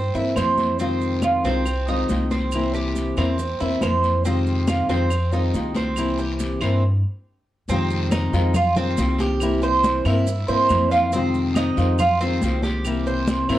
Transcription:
Already playing: G2 C4
0.14 G2 E3 A#3 C4 E4, high conga, maracas
0.36 F2 E3 A#3 C4 E4 C5, high conga, short guiro, claves, maracas
0.58 high conga, short guiro, maracas
0.79 C3 D#3 G#3 C4 F4, high conga, long guiro, maracas
1.01 high conga, maracas
1.22 F4, high conga, short guiro, claves, maracas
1.44 C2 D#3 G#3 C4 F4, high conga, short guiro, maracas
1.66 muted nylon-string guitar stroke, high conga, long guiro, claves, maracas
1.88 D#3 G#3 C4 D#4 F4, high conga, maracas
2.09 C2 D#3 G#3 C4 F4, high conga, short guiro, maracas
2.31 C4, high conga, short guiro, maracas
2.52 C3 E3 A#3 C4 E4, high conga, long guiro, claves, maracas
2.74 G4, high conga, maracas
2.95 high conga, short guiro, maracas
3.17 E2 E3 A#3 C4 E4, short guiro, claves, maracas
3.38 muted nylon-string guitar stroke, high conga, long guiro, maracas
3.60 E2 E3 A#3 C4 E4, high conga, maracas
3.81 F2 E3 A#3 C4 E4 C5, high conga, short guiro, claves, maracas
4.03 short guiro, maracas
4.24 C3 D#3 G#3 C4 F4, high conga, long guiro, maracas
4.46 high conga, maracas
4.67 F4, high conga, short guiro, claves, maracas
4.89 F2 D#3 G#3 C4 F4, high conga, short guiro, maracas
5.10 muted nylon-string guitar stroke, high conga, long guiro, claves, maracas
5.32 D#3 G#3 C4 D#4 F4, high conga, maracas
5.53 C2 D#3 G#3 C4 F4, high conga, short guiro, maracas
5.74 C4, high conga, short guiro, maracas
5.96 C3 E3 A#3 C4 E4, high conga, long guiro, claves, maracas
6.18 G4, high conga, maracas
6.39 high conga, short guiro, maracas
6.61 G2 E3 A#3 C4 E4, short guiro, claves, maracas
7.68 F2 C3 D#3 G#3 C4 F4, high conga, long guiro, maracas
7.90 high conga, maracas
8.12 D#4, high conga, short guiro, claves, maracas
8.33 F2 D#3 G#3 C4 F4, high conga, short guiro, maracas
8.54 F4, muted nylon-string guitar stroke, high conga, low conga, long guiro, claves, maracas
8.76 D#3 G#3 C4 F4, high conga, low conga, maracas
8.97 C2 D#3 G#3 C4 F4, high conga, short guiro, maracas
9.19 G4, high conga, short guiro, maracas
9.40 C3 E3 A#3 C4 E4, high conga, long guiro, claves, maracas
9.62 C5, high conga, maracas
9.84 high conga, short guiro, maracas
10.05 G2 E3 A#3 C4 E4, short guiro, claves, maracas
10.27 muted nylon-string guitar stroke, high conga, long guiro, maracas
10.48 G2 E3 A#3 C4 E4 C5, high conga, maracas
10.69 F2 E3 A#3 C4 E4, high conga, short guiro, claves, maracas
10.91 F4, short guiro, maracas
11.12 C3 D#3 G#3 C4 F4, high conga, long guiro, maracas
11.34 high conga, maracas
11.55 D#4, high conga, short guiro, claves, maracas
11.77 F2 D#3 G#3 C4 F4, high conga, short guiro, maracas
11.99 F4, muted nylon-string guitar stroke, high conga, low conga, long guiro, claves, maracas
12.21 D#3 G#3 C4 F4, high conga, maracas
12.41 C2 D#3 G#3 C4 F4, high conga, short guiro, maracas
12.62 G4, high conga, short guiro, maracas
12.84 C3 E3 A#3 C4 E4, high conga, long guiro, claves, maracas
13.06 C5, high conga, maracas
13.27 high conga, short guiro, maracas
13.49 G2 E3 A#3 C4 E4, short guiro, claves, maracas

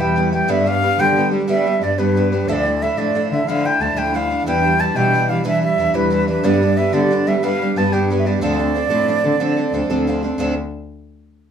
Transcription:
0.00 E2 B2 E3 G3 B3 E4 G5
0.16 E3 G3 B3 E4
0.32 E3 G3 B3 E4 G5
0.48 G2 D3 G3 B3 D4 G4 E5
0.66 G3 B3 D4 G4 F5
0.82 G3 B3 D4 G4
0.99 G2 D3 G3 B3 D4 G4 G5
1.16 G3 B3 D4 G4
1.31 G3 B3 D4 G4
1.47 G2 D3 G3 B3 D4 G4 E5
1.66 G3 B3 D4 G4
1.81 G2 G3 B3 D4 G4 D5
1.98 G2 D3 G3 B3 D4 G4 B4
2.15 G3 B3 D4 G4
2.32 G3 B3 D4 G4
2.48 D2 D3 F3 A3 D4 E4 E5
2.53 D5
2.65 A3 D4 E4
2.82 F3 A3 D4 E4 E5
2.97 A2 D3 F3 A3 D4 E4 D5
3.15 F3 A3 D4 E4
3.31 D3 A3 D4 E4 E5
3.47 D3 F3 A3 D4 E4 F5
3.65 A3 D4 E4 G5
3.80 D2 F3 A3 D4 E4 A5
3.96 D2 D3 F3 A3 D4 E4 G5
4.14 F3 A3 D4 E4 F5
4.30 A3 D4 E4
4.46 E2 B2 E3 G3 D4 E4 G5
4.63 E3 G3 D4 E4
4.79 E3 G3 D4 E4 A5
4.95 E2 B2 E3 G3 D4 E4 G5
5.13 E3 G3 D4 E4
5.29 E3 G3 D4 E4 F5
5.44 E2 B2 E3 G3 D4 E4 E5
5.61 E3 G3 D4 E4 E5
5.78 E2 E3 G3 D4 E4
5.94 E2 B2 E3 G3 D4 E4 B4
6.10 E3 G3 D4 E4
6.27 E3 G3 D4 E4 B4
6.43 G2 D3 G3 B3 D4 G4 D5
6.61 G3 B3 D4 G4
6.77 G3 B3 D4 G4 E5
6.93 G2 D3 G3 B3 D4 G4 D5
7.11 G3 B3 D4 G4
7.27 G3 B3 D4 G4 E5
7.43 G2 D3 G3 B3 D4 G4 F5
7.61 G3 B3 D4 G4
7.76 G2 G3 B3 D4 G4 A5
7.92 G2 D3 G3 B3 D4 G4 G5
8.10 G3 B3 D4 G4
8.18 E5
8.26 G3 B3 D4 G4 D5
8.41 D2 D3 F3 C4 D4 A4 D5
8.59 C4 D4 A4
8.74 F3 C4 D4 A4
8.90 A2 D3 F3 C4 D4 A4
9.08 F3 C4 D4 A4
9.24 D3 C4 D4 A4
9.40 D3 F3 C4 D4 A4
9.57 C4 D4 A4
9.73 D2 F3 C4 D4 A4
9.90 D2 D3 F3 C4 D4 A4
10.07 F3 C4 D4 A4
10.23 C4 D4 A4
10.38 D2 D3 F3 C4 D4 A4

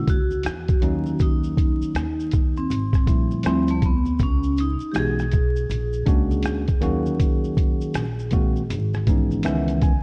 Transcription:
Already playing: D3 G#3 A#3 C#4 F#4
0.07 C#2 F#4, kick, closed hi-hat, maracas
0.31 high conga, maracas
0.43 E2, cross-stick, closed hi-hat, maracas
0.68 kick, closed hi-hat, maracas
0.81 D#2 D#3 F#3 A#3 C#4 D#4, closed hi-hat, high conga, low conga, maracas
1.06 high conga, maracas
1.19 D#4, kick, closed hi-hat, maracas
1.44 maracas
1.57 kick, closed hi-hat, maracas
1.81 muted upright bass stroke, maracas
1.94 D#2, cross-stick, closed hi-hat, maracas
2.20 maracas
2.31 kick, closed hi-hat, low conga, maracas
2.57 C4, maracas
2.70 G#1, closed hi-hat, high conga, maracas
2.93 kick, cross-stick, maracas
3.06 A#1 F3 G3 A3 C4 E4, kick, closed hi-hat, maracas
3.31 high conga, maracas
3.43 D2 F3 G3 A3 C4 E4, cross-stick, closed hi-hat, maracas
3.68 A3, closed hi-hat, maracas
3.82 B3, kick, closed hi-hat, high conga, low conga, maracas
4.06 high conga, maracas
4.19 C#2 C#4, kick, closed hi-hat, maracas
4.43 maracas
4.57 D#4, closed hi-hat, maracas
4.80 muted upright bass stroke, maracas
4.92 B1 E3 G#3 B3 D#4 G4, closed hi-hat, maracas
4.96 F#4 G#4, cross-stick
5.19 cross-stick, maracas
5.31 kick, closed hi-hat, low conga, maracas
5.56 maracas
5.70 A#1, closed hi-hat, high conga, maracas
5.93 maracas
6.06 C#2 G#3 A#3 C#4 D4 F#4, kick, closed hi-hat, maracas
6.31 high conga, maracas
6.43 D2, cross-stick, closed hi-hat, maracas
6.68 kick, closed hi-hat, maracas
6.81 D#2 D#3 F#3 A#3 C#4 F#4, closed hi-hat, high conga, low conga, maracas
7.06 high conga, maracas
7.20 kick, closed hi-hat, maracas
7.44 maracas
7.57 kick, closed hi-hat, maracas
7.81 muted upright bass stroke, maracas
7.94 A#1, cross-stick, closed hi-hat, maracas
8.19 maracas
8.31 D#3 G#3 A#3 C4 F#4, kick, closed hi-hat, low conga, maracas
8.56 maracas
8.70 G#1, closed hi-hat, high conga, maracas
8.94 cross-stick, high conga, maracas
9.07 E3 G#3 B3 C#4 D#4, kick, closed hi-hat, maracas
9.31 high conga, maracas
9.43 C#2 D#3 E3 G#3 B3 C#4 E5, cross-stick, closed hi-hat, maracas
9.68 closed hi-hat, maracas
9.82 G#5, kick, closed hi-hat, high conga, low conga, maracas

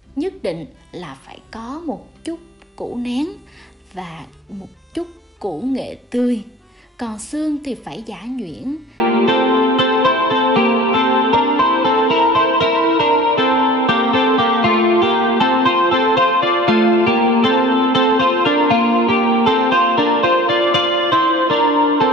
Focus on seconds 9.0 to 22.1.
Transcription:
Already playing: A#3 G4
9.28 C4 A4
9.79 C4 A4
10.05 E4 C5
10.30 C4 A4
10.56 A#3 G4
10.94 C4 A4
11.33 D4 A#4
11.59 E4 C5
11.85 C4 A4
12.10 E4 A#4
12.35 E4 C5
12.61 E4 A#4
13.00 D4 A#4
13.38 C4 A4
13.89 A#3 G4
14.13 C4 A4
14.38 A#3 G4
14.64 A3 F4
15.02 A#3 G4
15.40 C4 A4
15.65 F4 C5
15.91 C4 A4
16.17 F4 C5
16.42 F4 D5
16.68 A3 F4
17.06 A#3 G4
17.44 C4 A4
17.95 C4 A4
18.19 F4 C5
18.45 D4 A#4
18.70 A#3 F4
19.08 A#3 G4
19.46 C4 A4
19.72 F4 C5
19.98 D4 A#4
20.23 F4 C5
20.49 F4 D5
20.74 F4 D5
21.12 E4 C5
21.50 D4 A#4
22.01 C4 A4

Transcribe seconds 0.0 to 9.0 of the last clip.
nhất định là phải có một chút củ nén và một chút củ nghệ tươi. Còn xương thì phải giả nhuyễn